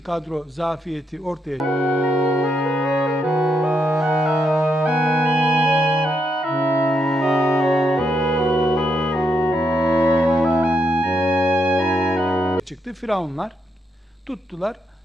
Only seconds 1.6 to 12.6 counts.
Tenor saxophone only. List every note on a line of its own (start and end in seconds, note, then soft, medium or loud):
1.65 2.45 F#4 medium
2.43 3.21 G#4 medium
3.22 3.73 F#4 medium
4.02 4.82 D#4 medium
4.87 5.66 B3 medium
5.65 6.07 C#4 medium
6.06 6.43 D#4 medium
6.44 7.23 E4 medium
7.21 8.00 F#4 medium
7.99 8.40 G#4 medium
8.38 8.78 F#4 medium
8.77 9.16 G#4 medium
9.15 9.54 F#4 medium
9.52 10.76 E4 medium
11.02 11.81 C#4 medium
11.80 12.20 E4 medium
12.18 12.58 D#4 medium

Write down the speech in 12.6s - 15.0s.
çıktı. Firavunlar tuttular.